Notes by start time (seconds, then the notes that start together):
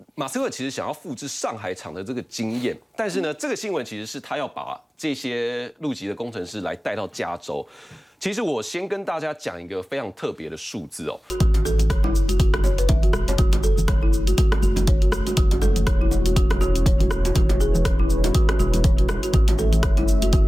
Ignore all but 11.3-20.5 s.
11.30 F#4, shaker
11.40 A1 F#4, kick, closed hi-hat, high conga, low conga, shaker
11.54 closed hi-hat, high bongo, muted conga
11.65 A4, low bongo, high conga, shaker
11.79 closed hi-hat, muted conga, low conga, shaker
11.90 F#1 C#5, kick, cross-stick, closed hi-hat, shaker
12.03 E4, low bongo, muted conga, high conga
12.15 shaker
12.28 F#4, closed hi-hat, high conga, shaker
12.39 F#4, kick, closed hi-hat, muted conga, shaker
12.54 cross-stick, closed hi-hat, low bongo
12.64 C#5, high bongo, muted conga, shaker
12.78 B4, closed hi-hat, shaker
12.89 E5, kick, closed hi-hat, low bongo, muted conga, shaker
13.03 F#4, closed hi-hat, low conga
13.13 E1, cross-stick, muted conga, high conga, shaker
13.28 F#1 C#5, closed hi-hat, high bongo, shaker
13.38 F#1 A3 C#4 E4 F#4 C#5, kick, closed hi-hat, high conga, low conga, shaker
13.52 closed hi-hat, high bongo, low bongo, muted conga
13.63 A4, high conga, shaker
13.77 muted conga, low conga, shaker
13.88 C#5, kick, cross-stick, closed hi-hat, low bongo, shaker
14.02 E4, muted conga, high conga
14.13 shaker
14.27 F#4, closed hi-hat, high conga, shaker
14.37 F#4, kick, closed hi-hat, low bongo, muted conga, shaker
14.52 cross-stick, closed hi-hat, high bongo
14.62 F#1 F#4, muted conga, high conga, shaker
14.76 closed hi-hat, low bongo, low conga, shaker
14.87 C#5, kick, closed hi-hat, muted conga, high conga, shaker
15.02 F#4, closed hi-hat
15.12 cross-stick, muted conga, shaker
15.27 F#4, closed hi-hat, low bongo, shaker
15.37 F#1 F#4, kick, closed hi-hat, high conga, low conga, shaker
15.51 closed hi-hat, high bongo, muted conga
15.62 A4, low bongo, high conga, shaker
15.76 closed hi-hat, muted conga, low conga, shaker
15.87 E1 C#5, kick, cross-stick, closed hi-hat, shaker
16.01 E4, muted conga, high conga
16.11 low bongo, shaker
16.26 F#4, closed hi-hat, high conga, shaker
16.36 F#4, kick, closed hi-hat, muted conga, shaker
16.50 cross-stick, closed hi-hat, low bongo
16.61 F#4, high bongo, muted conga, shaker
16.75 closed hi-hat, shaker
16.86 C#5, kick, closed hi-hat, muted conga, shaker
16.99 F#4, closed hi-hat, low bongo, low conga
17.10 cross-stick, muted conga, high conga, shaker
17.25 F#4, closed hi-hat, high bongo, shaker
17.35 E1 G#3 F#4 B4, kick, closed hi-hat, low bongo, high conga, low conga, shaker
17.49 closed hi-hat, high bongo, muted conga
17.61 G#4, high conga, shaker
17.74 muted conga, low conga, shaker
17.85 C#5, kick, cross-stick, closed hi-hat, low bongo, shaker
17.99 E4, muted conga, high conga
18.10 shaker
18.24 F#4, closed hi-hat, low bongo, high conga, shaker
18.35 F#4, kick, closed hi-hat, shaker
18.49 cross-stick, closed hi-hat, high bongo
18.59 E1 F#4, muted conga, high conga, shaker
18.73 closed hi-hat, low bongo, low conga, shaker
18.84 C#5, kick, closed hi-hat, muted conga, high conga, shaker
18.98 F#4, closed hi-hat
19.09 cross-stick, low bongo, muted conga, shaker
19.23 F#4, closed hi-hat, shaker
19.33 A1 A3 F#4 E5, kick, closed hi-hat, high conga, low conga, shaker
19.48 closed hi-hat, high bongo, muted conga
19.58 A4, low bongo, high conga, shaker
19.72 closed hi-hat, muted conga, low conga, shaker
19.83 F#1 C#5, kick, cross-stick, closed hi-hat, shaker
19.97 E4, closed hi-hat, low bongo, muted conga, high conga
20.08 shaker
20.22 F#4, closed hi-hat, high conga, shaker
20.33 F#4, kick, closed hi-hat, muted conga, shaker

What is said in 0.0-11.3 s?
马斯克其实想要复制上海厂的这个经验，但是呢，这个新闻其实是他要把这些陆籍的工程师来带到加州。其实我先跟大家讲一个非常特别的数字哦。